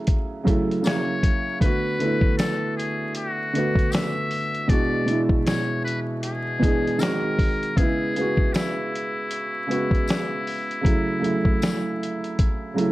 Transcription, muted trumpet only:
0.86 C#5
1.61 B4
2.38 A4
2.77 G#4
3.16 F#4
3.93 E5
4.70 D5
5.46 C#5
5.85 B4
6.23 G#4
7.00 A#4
7.78 G#4
8.54 E4

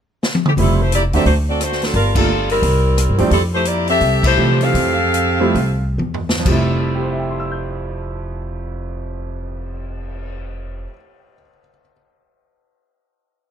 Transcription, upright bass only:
0.57 F1
1.13 D#2
1.26 D2
1.94 G1
2.62 C2
3.09 G2
3.20 E2
3.31 F2
4.01 C2
4.37 C3
4.74 F2
5.55 C2
5.98 E2
6.46 F1

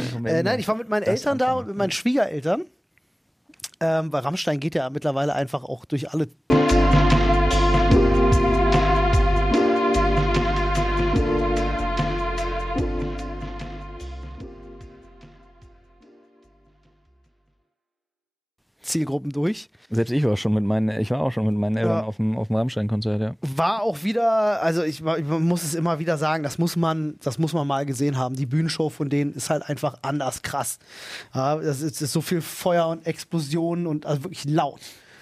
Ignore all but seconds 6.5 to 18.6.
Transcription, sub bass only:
6.71 G1
7.52 G1
9.95 G1
11.16 G1
11.79 F1
12.79 G1
14.00 C2
14.41 G1
15.03 F1
16.44 G1
17.06 C2
17.24 G1

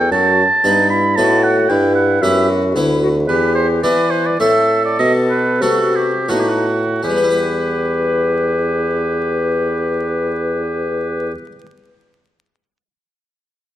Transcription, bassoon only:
Already playing: E2
0.11 F#2
0.64 G2
1.17 A2
1.70 G2
2.22 F#2
2.74 D2
3.27 E2
3.83 E3
4.40 A2
4.99 B2
5.61 C3
6.29 A2
7.03 E2

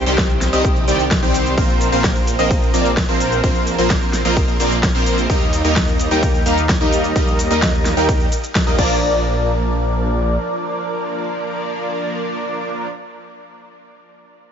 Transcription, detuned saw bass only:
0.06 C2
0.53 C2
0.88 C2
1.23 C2
1.58 A#1
1.92 A#1
2.39 A#1
2.74 A#1
3.09 A#1
3.44 A#1
3.79 A#1
4.25 A#1
4.60 A#1
4.95 A#1
5.30 D#2
5.64 D#2
6.11 D#2
6.46 D#2
6.81 D#2
7.16 D#2
7.51 D#2
7.97 D#2
8.67 D#2
8.79 A#1

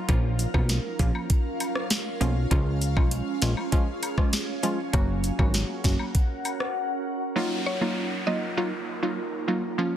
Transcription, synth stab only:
0.09 F3 A#3 C#4 F4
0.54 F3 A#3 C#4 F4
0.99 F3 A#3 C#4 F4
2.21 F3 A#3 C#4 F4
2.51 F3 G#3 C#4 F4
2.97 F3 G#3 C#4 F4
3.42 F3 G#3 C#4 F4
3.72 F3 G#3 C#4 F4
4.18 F3 G#3 C#4 F4
4.63 F3 G#3 C#4 F4
4.93 F#3 A#3 C#4 F#4
5.39 F#3 A#3 C#4 F#4
5.84 F#3 A#3 C#4 F#4
7.36 F#3 A#3 D#4 F4
7.81 F#3 A#3 D#4 F4
8.27 F#3 A#3 D#4 F4
8.57 F#3 A#3 D#4 F4
9.02 F#3 A#3 D#4 F4
9.48 F#3 A#3 D#4 F4
9.78 F3 A#3 C#4 F4

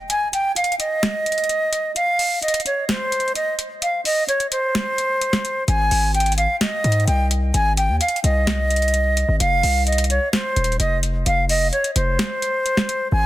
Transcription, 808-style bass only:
5.68 G#1
5.91 G#1
6.84 G#2
7.08 C2
7.54 G#1
7.89 D#2
8.24 C2
9.28 G#1
9.40 F1
9.63 C2
10.56 D#1
10.80 F1
11.26 F1
11.96 F1
13.12 G#1

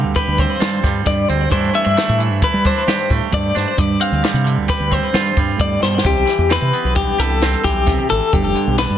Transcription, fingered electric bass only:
0.04 D2
0.28 D2
0.61 G3
0.84 G2
1.06 G2
1.29 D2
1.52 G2
1.86 G2
2.09 A2
2.31 G2
2.54 G3
2.88 G3
3.10 A2
3.33 G2
3.56 G2
3.78 G2
4.12 D2
4.34 C3
4.58 D2
4.80 D2
5.14 G3
5.37 G2
5.60 G2
5.82 G2
6.05 C2
6.16 B1
6.38 E2
6.62 C3
6.84 B1
7.19 C2
7.64 B1
8.11 G#1
8.33 G1
8.44 F1
8.67 B1
8.90 G2

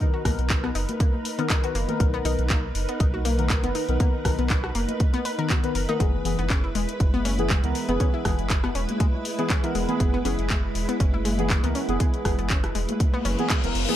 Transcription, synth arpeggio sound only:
0.00 D#4
0.14 F#4
0.25 A#3
0.64 B3
0.75 D#4
1.00 A#3
1.39 B3
1.50 D#4
1.64 F#4
1.75 A#3
2.14 B3
2.25 D#4
2.50 A#3
2.89 B3
3.00 D#4
3.14 F#4
3.25 A#3
3.64 B3
3.75 D#4
4.00 A#3
4.39 B3
4.50 D#4
4.64 F#4
4.75 A#3
5.14 B3
5.25 B4
5.39 A#4
5.50 F#4
5.75 A#4
5.89 D#4
6.00 G#3
6.39 B3
6.50 C#4
6.64 E4
6.75 G#3
7.14 B3
7.25 C#4
7.50 G#3
7.89 B3
8.00 C#4
8.14 E4
8.25 G#3
8.64 B3
8.75 C#4
9.00 G#3
9.39 B3
9.50 C#4
9.64 E4
9.75 G#3
10.14 B3
10.25 C#4
10.50 G#3
10.89 B3
11.00 C#4
11.14 E4
11.25 G#3
11.64 B3
11.75 C#4
12.00 G#3
12.39 B3
12.50 C#4
12.64 E4
12.75 G#3
13.14 B3
13.25 C#4
13.50 G#3
13.89 B3

